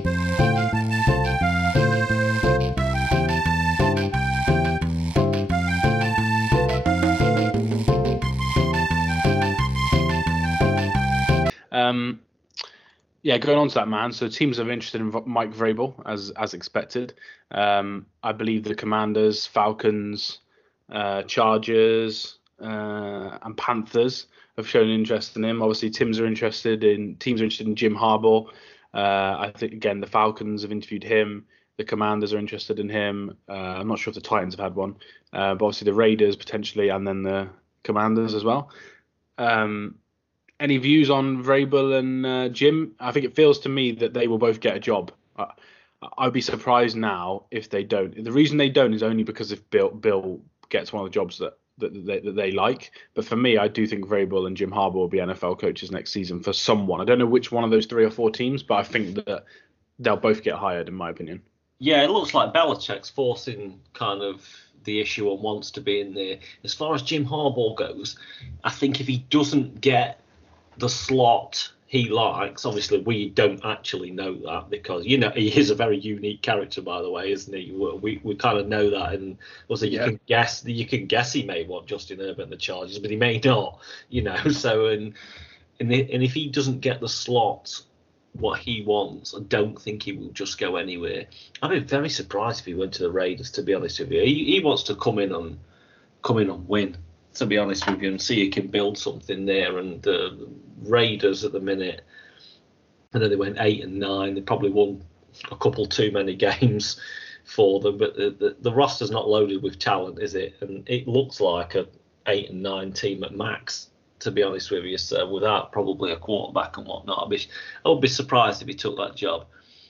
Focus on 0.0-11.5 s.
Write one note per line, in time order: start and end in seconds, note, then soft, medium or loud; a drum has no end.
0.05 0.32 F2 medium
0.05 0.40 C5 medium
0.05 high conga soft
0.05 long guiro medium
0.39 0.66 A2 medium
0.39 0.63 F4 medium
0.39 0.63 A4 medium
0.39 0.63 C5 medium
0.39 0.57 G5 loud
0.39 high conga medium
0.39 short guiro medium
0.56 0.72 F5 medium
0.56 short guiro medium
0.73 1.00 A2 medium
0.73 0.81 A5 medium
0.73 high conga soft
0.73 long guiro medium
0.90 1.25 A5 loud
1.07 1.34 C2 medium
1.07 1.31 F4 medium
1.07 1.31 A4 medium
1.07 1.31 C5 medium
1.07 high conga medium
1.07 short guiro medium
1.24 1.42 G5 loud
1.24 short guiro medium
1.41 1.68 F2 medium
1.41 1.73 F5 loud
1.41 high conga soft
1.41 long guiro medium
1.75 2.03 A2 medium
1.75 1.99 F4 medium
1.75 1.99 A4 medium
1.75 2.56 C5 medium
1.75 1.99 C5 medium
1.75 high conga medium
1.75 short guiro medium
1.92 short guiro medium
2.09 2.37 A2 loud
2.09 high conga soft
2.09 long guiro medium
2.43 2.70 C2 medium
2.43 2.67 F4 medium
2.43 2.67 A4 medium
2.43 2.68 C5 medium
2.43 high conga medium
2.43 short guiro medium
2.60 short guiro medium
2.77 3.04 C2 medium
2.77 2.93 E5 medium
2.77 high conga soft
2.77 high timbale medium
2.77 long guiro medium
2.94 3.26 G5 medium
3.11 3.38 E2 medium
3.11 3.35 E4 medium
3.11 3.35 G4 medium
3.11 3.35 C5 medium
3.11 high conga medium
3.11 high timbale medium
3.11 short guiro medium
3.28 3.93 A5 loud
3.28 high timbale medium
3.28 short guiro medium
3.45 3.73 E2 loud
3.45 high conga soft
3.45 high timbale medium
3.45 long guiro medium
3.79 4.07 G2 loud
3.79 4.03 E4 medium
3.79 4.03 G4 medium
3.79 4.03 C5 medium
3.79 high conga medium
3.79 high timbale medium
3.79 short guiro medium
3.96 4.04 G5 medium
3.96 high timbale medium
3.96 short guiro medium
4.13 4.41 C2 medium
4.13 4.77 G5 medium
4.13 high conga soft
4.13 high timbale medium
4.13 long guiro medium
4.47 4.75 E2 medium
4.47 4.71 E4 medium
4.47 4.71 G4 medium
4.47 4.72 C5 medium
4.47 high conga medium
4.47 high timbale medium
4.47 short guiro medium
4.65 high timbale medium
4.65 short guiro medium
4.81 5.09 E2 medium
4.81 high conga soft
4.81 high timbale medium
4.81 long guiro medium
5.15 5.43 G2 medium
5.15 5.39 E4 medium
5.15 5.40 G4 medium
5.15 5.40 C5 medium
5.15 high conga medium
5.15 high timbale medium
5.15 short guiro medium
5.33 high timbale medium
5.33 short guiro medium
5.49 5.77 F2 loud
5.49 5.68 F5 medium
5.49 high conga soft
5.49 high timbale medium
5.49 long guiro medium
5.68 6.02 G5 loud
5.83 6.11 A2 medium
5.83 6.07 F4 medium
5.83 6.08 A4 medium
5.83 6.08 C5 medium
5.83 high conga medium
5.83 high timbale medium
5.83 short guiro medium
6.01 6.65 A5 loud
6.01 high timbale medium
6.01 short guiro medium
6.18 6.45 A2 loud
6.18 high conga soft
6.18 high timbale medium
6.18 long guiro medium
6.51 6.79 C2 medium
6.51 6.76 F4 medium
6.51 6.76 A4 medium
6.51 6.76 B4 medium
6.51 high conga medium
6.51 high timbale medium
6.51 short guiro medium
6.69 6.77 E5 medium
6.69 high timbale medium
6.69 short guiro medium
6.85 7.13 F2 medium
6.85 7.50 F5 medium
6.85 high conga soft
6.85 high timbale medium
6.85 long guiro medium
7.03 high timbale loud
7.20 7.47 A2 medium
7.20 7.44 F4 medium
7.20 7.44 A4 medium
7.20 7.44 B4 medium
7.20 high conga medium
7.20 high timbale medium
7.20 short guiro medium
7.37 high timbale medium
7.37 short guiro medium
7.54 7.81 A2 loud
7.54 high conga soft
7.54 low timbale medium
7.54 long guiro medium
7.71 low timbale medium
7.88 8.15 C2 medium
7.88 8.12 F4 medium
7.88 8.12 A4 medium
7.88 8.12 C5 medium
7.88 high conga medium
7.88 low timbale medium
7.88 short guiro medium
8.05 low timbale loud
8.05 short guiro medium
8.22 8.49 C2 medium
8.22 8.30 C6 loud
8.22 high conga soft
8.22 high timbale medium
8.22 long guiro medium
8.39 8.71 C6 loud
8.56 8.83 E2 medium
8.56 8.80 E4 medium
8.56 8.80 G4 medium
8.56 8.80 C5 medium
8.56 high conga medium
8.56 high timbale medium
8.56 short guiro medium
8.73 9.08 A5 loud
8.73 high timbale medium
8.73 short guiro medium
8.90 9.18 E2 medium
8.90 high conga soft
8.90 high timbale medium
8.90 long guiro medium
9.08 9.43 G5 medium
9.24 9.52 G2 medium
9.24 9.48 E4 medium
9.24 9.48 G4 medium
9.24 9.48 C5 medium
9.24 high conga medium
9.24 high timbale medium
9.24 low timbale medium
9.24 short guiro medium
9.42 9.59 A5 medium
9.42 high timbale medium
9.42 short guiro medium
9.58 9.86 C2 medium
9.58 9.66 C6 loud
9.58 high conga soft
9.58 high timbale medium
9.58 long guiro medium
9.76 10.11 C6 loud
9.92 10.20 E2 medium
9.92 10.16 E4 medium
9.92 10.16 G4 medium
9.92 10.17 C5 medium
9.92 high conga medium
9.92 high timbale medium
9.92 short guiro medium
10.09 10.45 A5 medium
10.09 high timbale medium
10.09 short guiro medium
10.26 10.54 E2 loud
10.26 high conga soft
10.26 high timbale medium
10.26 long guiro medium
10.43 10.79 G5 loud
10.60 10.88 G2 medium
10.60 10.84 E4 medium
10.60 10.84 G4 medium
10.60 10.85 C5 medium
10.60 high conga medium
10.60 high timbale medium
10.60 low timbale medium
10.60 short guiro medium
10.77 10.95 A5 medium
10.77 high timbale medium
10.77 short guiro medium
10.94 11.22 C2 medium
10.94 11.09 G5 loud
10.94 high conga soft
10.94 high timbale medium
10.94 long guiro medium
11.11 11.43 G5 loud
11.28 11.50 E2 medium
11.28 11.50 E4 medium
11.28 11.50 G4 medium
11.28 11.50 C5 medium
11.28 high conga medium
11.28 high timbale medium
11.28 short guiro medium
11.45 11.50 E5 medium
11.45 high timbale medium
11.45 short guiro medium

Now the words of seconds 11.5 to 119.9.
Um, yeah, going on to that man. So teams are interested in Mike Vrabel as as expected. Um, I believe the Commanders, Falcons, uh, Chargers, uh, and Panthers have shown interest in him. Obviously, teams are interested in teams are interested in Jim Harbaugh. Uh, I think again the Falcons have interviewed him. The Commanders are interested in him. Uh, I'm not sure if the Titans have had one, uh, but obviously the Raiders potentially, and then the Commanders as well. Um, any views on Vrabel and uh, Jim? I think it feels to me that they will both get a job. I'd be surprised now if they don't. The reason they don't is only because if Bill Bill gets one of the jobs that that they, that they like. But for me, I do think Vrabel and Jim Harbaugh will be NFL coaches next season for someone. I don't know which one of those three or four teams, but I think that they'll both get hired, in my opinion. Yeah, it looks like Belichick's forcing kind of the issue and wants to be in there. As far as Jim Harbaugh goes, I think if he doesn't get the slot he likes. Obviously, we don't actually know that because you know he is a very unique character, by the way, isn't he? We we kind of know that, and also you yeah. can guess you can guess he may want Justin Herbert and the Chargers, but he may not. You know, so and and, and if he doesn't get the slot what he wants, I don't think he will just go anywhere. I'd be very surprised if he went to the Raiders. To be honest with you, he, he wants to come in and come in and win to be honest with you, and see he can build something there. And the Raiders at the minute, I know they went eight and nine. They probably won a couple too many games for them, but the, the, the roster's not loaded with talent, is it? And it looks like a eight and nine team at max. To be honest with you, so without probably a quarterback and whatnot, I'd be, I would be surprised if he took that job.